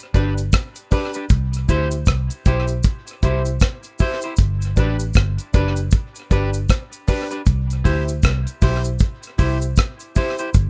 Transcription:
0.00 cabasa
0.14 G1 D4 G4 B4, kick, closed hi-hat, cabasa
0.38 closed hi-hat, cabasa
0.52 kick, cross-stick, closed hi-hat, cabasa
0.75 closed hi-hat, cabasa
0.91 D4 G4 B4, kick, open hi-hat, cabasa
1.14 D4 G4 B4, closed hi-hat, cabasa
1.29 C2, kick, closed hi-hat, cabasa
1.53 closed hi-hat, cabasa
1.68 D2 E4 G4 C5, kick, closed hi-hat, cabasa
1.91 closed hi-hat, cabasa
2.06 C2, kick, cross-stick, closed hi-hat, cabasa
2.30 closed hi-hat, cabasa
2.45 B1 E4 G4 C5, kick, closed hi-hat, cabasa
2.68 closed hi-hat, cabasa
2.83 kick, closed hi-hat, cabasa
3.07 closed hi-hat, cabasa
3.22 C2 E4 G4 C5, kick, closed hi-hat, cabasa
3.45 closed hi-hat, cabasa
3.60 kick, cross-stick, closed hi-hat, cabasa
3.83 closed hi-hat, cabasa
3.99 E4 G4 C5, kick, open hi-hat, cabasa
4.22 E4 G4 C5, closed hi-hat, cabasa
4.36 G1, kick, closed hi-hat, cabasa
4.62 closed hi-hat, cabasa
4.76 A1 D4 G4 B4, kick, closed hi-hat, cabasa
4.99 closed hi-hat, cabasa
5.14 G1, kick, cross-stick, closed hi-hat, cabasa
5.38 closed hi-hat, cabasa
5.53 F#1 D4 G4 B4, kick, closed hi-hat, cabasa
5.76 closed hi-hat, cabasa
5.91 kick, closed hi-hat, cabasa
6.15 closed hi-hat, cabasa
6.30 G1 D4 G4 B4, kick, closed hi-hat, cabasa
6.54 closed hi-hat, cabasa
6.69 kick, cross-stick, closed hi-hat, cabasa
6.92 closed hi-hat, cabasa
7.07 D4 G4 B4, kick, open hi-hat, cabasa
7.31 D4 G4 B4, closed hi-hat, cabasa
7.46 C2, kick, closed hi-hat, cabasa
7.70 closed hi-hat, cabasa
7.84 D2 E4 G4 C5, kick, open hi-hat, cabasa
8.08 closed hi-hat, cabasa
8.23 C2, kick, cross-stick, closed hi-hat, cabasa
8.47 closed hi-hat, cabasa
8.61 B1 E4 G4 C5, kick, open hi-hat, cabasa
8.84 closed hi-hat, cabasa
8.99 kick, closed hi-hat, cabasa
9.23 closed hi-hat, cabasa
9.38 C2 E4 G4 C5, kick, open hi-hat, cabasa
9.61 closed hi-hat, cabasa
9.76 kick, cross-stick, closed hi-hat, cabasa
10.00 closed hi-hat, cabasa
10.15 E4 G4 C5, kick, open hi-hat, cabasa
10.38 E4 G4 C5, closed hi-hat, cabasa
10.54 G1, kick, closed hi-hat, cabasa

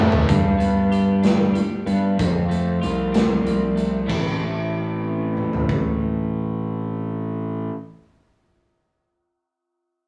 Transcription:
Already playing: A2 E3 A3 C4 E4
0.12 floor tom
0.27 G2, kick, closed hi-hat
0.59 B3, closed hi-hat
0.92 G4, closed hi-hat
1.23 D4, snare, closed hi-hat
1.54 G3, closed hi-hat
1.86 G2 B3, closed hi-hat
2.16 F2, kick, closed hi-hat
2.49 A3, closed hi-hat
2.82 C2 F4, closed hi-hat
3.12 C4, snare, closed hi-hat
3.45 F3, closed hi-hat
3.76 A3, closed hi-hat
4.06 A1 A2 E3 A3 C4 E4, kick, crash
5.37 mid tom
5.53 floor tom
5.69 kick

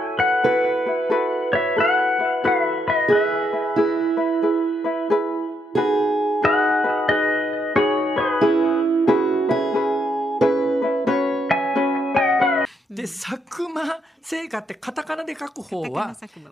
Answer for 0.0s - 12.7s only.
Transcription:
Already playing: E4 F#4 A4 C#5 E5 G#5
0.19 B4 F#5
0.44 E4 F#4 A4 B4
0.86 E4 F#4 B4
1.10 E4 F#4 A4 B4
1.53 E4 F#4 B4 C#5 E5
1.76 E4 F#4 A4 B4 F#5
2.19 E4 F#4 B4
2.44 E4 F#4 A4 B4 E5
2.88 B4 D#5
3.08 E4 G#4 B4
3.12 B4 E5
3.53 E4 B4
3.76 E4 G#4 B4
4.17 E4 B4
4.42 E4 G#4 B4
4.84 E4 B4
5.10 E4 G#4 B4
5.75 D#4 F#4 G#4 B4
6.42 D#4 F#4 G#4 B4 D#5 F#5
6.84 D#4 F#4 B4
7.08 D#4 F#4 G#4 B4 D#5
7.75 D#4 F#4 G#4 B4 C#5
8.16 D#4 F#4 B4
8.20 G#4
8.41 C#4 E4 G#4 B4
9.07 C#4 E4 F#4 G#4 B4
9.49 C#4 E4 G#4 B4
9.74 C#4 E4 G#4 B4
10.41 C#4 E4 G#4 B4
10.82 C#4 E4 B4
11.07 C#4 F#4 B4 C#5
11.51 E5 G#5
11.75 C#4 F#4 B4 C#5
12.14 C#4 F#4 C#5 D#5 F#5
12.40 C#4 F#4 B4 C#5 D#5

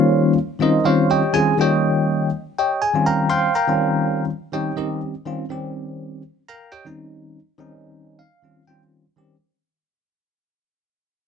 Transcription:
Already playing: D#3 G3 A#3 C#4 F4 C5 C#5 F5
0.59 D#3 G3 C4 C#4 D#4 F4 A#4 C5 D#5
0.84 D#3 G3 C4 C#4 F4 C5 C#5 F5
1.10 G4 C#5 D#5 G5
1.33 D#3 G3 C4 C#4 F4 G#4 G#5
1.58 D#3 G3 A#3 C#4 F4 D#5 G5
1.62 G4 C#5
2.58 G4 C#5 D#5 G5
2.82 G#4 G#5
2.94 D#3 G3 C4 C#4 F4
3.06 A#4 F5 G5 A#5
3.30 C5 F5 G5 C6
3.55 A#4 F5 G5 A#5
3.67 D#3 G3 C4 C#4 F4
4.52 D#3 G3 C4 C#4 D#4 G4 C#5 D#5 G5
4.76 D#3 G3 C4 C#4 D#4 G4 A#4 C5 D#5
5.25 D#3 G3 C4 C#4 F4
5.49 D#3 G3 C4 C#4 G4
6.48 A#4 F5 G5 A#5
6.72 G4 C#5 D#5 G5
6.85 D#3 G3 C4 C#4 D#4
7.58 D#3 G3 C4 C#4 D#4
8.19 F5
8.43 D#3 G3 C4 C#4 F4
8.67 D#3 G3 C4 C#4 F4 G5
9.16 D#3 G3 C4 C#4 G4

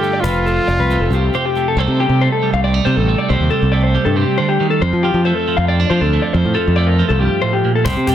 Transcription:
Already playing: G2 D3 G3 E4 F4 A4
0.00 A3 G4, cajon slap
0.13 D5
0.20 F1 F4 B4, cajon bass
0.24 F2 F3 A3 C4
0.46 C4 A4, cajon slap
0.67 F1 D5, cajon slap
0.79 C2 B4
0.90 F3 A3, cajon slap
1.00 F1 A4
1.10 C2 C4 G4, cajon slap
1.33 C3 G4 C5, cajon slap
1.45 G4
1.56 A3, cajon slap
1.68 A4
1.77 C2 C3 G3 A3 D#4 A4 C5
1.88 C3
2.00 G3 G4
2.09 C3
2.21 A3 C5
2.32 A4
2.43 G3
2.54 C2 F5
2.64 C4 D5
2.74 D#4
2.85 C3 G3 C5
2.96 A1 A4
3.08 A3
3.18 D5
3.29 C2 C3 C5
3.40 D#2
3.50 G3 A4
3.62 C2
3.72 A3 D5
3.83 C5
3.95 G3
4.05 G2 A4
4.16 C3 G4
4.38 D3 C5
4.48 G4
4.60 D#3
4.70 A4
4.82 F2 C5
4.93 F3
5.03 F3 G4
5.14 F3
5.25 A3 C5
5.35 A4
5.48 F3
5.57 F2 F5
5.68 C4 D5
5.80 D4
5.90 F3 C5
6.01 D2 A4
6.13 A3
6.22 D5
6.33 F2 C5
6.45 A2
6.54 F3 A4
6.68 F2
6.76 A3 D5
6.87 A#4
6.99 F3
7.09 C2 A4
7.20 G2 G4
7.42 A2 C5
7.53 G4
7.64 A#2
7.75 A4
7.85 C2 C3 C5, cajon bass
7.97 C3
8.07 G3 G4, cajon bass, cajon slap

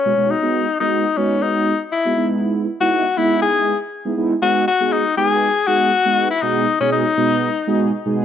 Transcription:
Already playing: C#4
0.05 B2 G#3 B3 D#4 F#4
0.17 B2 G#3 B3 D#4 F#4
0.30 D#4
0.42 G#3 B3 D#4 F#4
0.80 G#3 B3 D#4 F#4
1.17 G#3 B3 C#4 D#4 F#4
1.42 D#4
1.92 E4
2.05 G#3 B3 D#4 F#4
2.17 G#3 B3 D#4 E4
2.80 G#3 B3 D#4 E4 F#4
3.17 G#3 B3 D#4 E4
3.42 G#4
4.05 G#3 B3 D#4 E4
4.17 G#3 B3 D#4 E4
4.42 G#3 B3 D#4 F#4 G#4
4.67 F#4
4.80 G#3 B3 D#4 F#4 G#4
4.92 D#4
5.17 G#3 B3 D#4 F#4 G#4 B4
5.67 G#3 B3 D#4 F#4 G#4
6.05 G#3 B3 D#4 F#4 G#4
6.30 E4
6.42 B2 G#3 B3 D#4 F#4 G#4
6.80 B2 G#3 B3 C#4 D#4 F#4 G#4
6.92 D#4
7.17 B2 G#3 B3 D#4 F#4 B4
7.67 B2 G#3 B3 D#4 F#4 G#4
8.05 B2 G#3 B3 D#4 F#4 G#4

